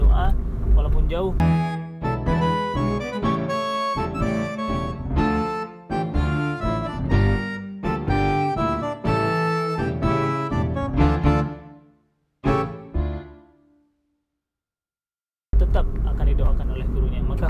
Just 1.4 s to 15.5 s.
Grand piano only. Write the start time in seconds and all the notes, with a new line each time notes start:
2.02 B1 B2 D3 G#3 B3 E4
2.26 E2 D3 E3 G#3 B3 E4
2.74 B1 B2 D3 G#3 B3 E4
3.22 A1 A2 C#3 G3 A3 E4
3.95 E1 E2 C#3 G3 A3 E4
4.20 A1 A2 C#3 G3 A3 E4
4.68 E1 E2 C#3 G3 A3 E4
4.98 B1
5.05 C2
5.10 C#2
5.16 D2 D3 F3 A3 F4
5.89 A1 A2 D3 F3 A3 F4
6.14 D2 D3 F3 A3 F4
6.62 A1 A2 D3 F3 A3 F4
6.93 E2
6.98 F2
7.04 F#2
7.11 G1 G2 D3 G3 A#3 F4
7.83 D2 D3 G3 A#3 F4
8.07 G1 G2 D3 G3 A#3 F4
8.56 D2 D3 G3 A#3 F4
9.04 A1 A2 C#3 G3 A3 E4
9.78 E1 E2 C#3 G3 A3 E4
10.02 A1 A2 C#3 G3 A3 E4
10.50 E1 E2 C#3 G3 A3 E4
10.81 B1
10.88 C2
10.94 C#2
10.99 D3 E3 F3
11.24 D3 E3 F3
12.46 A2 C#3 E3
12.94 D2 D4 E4 F4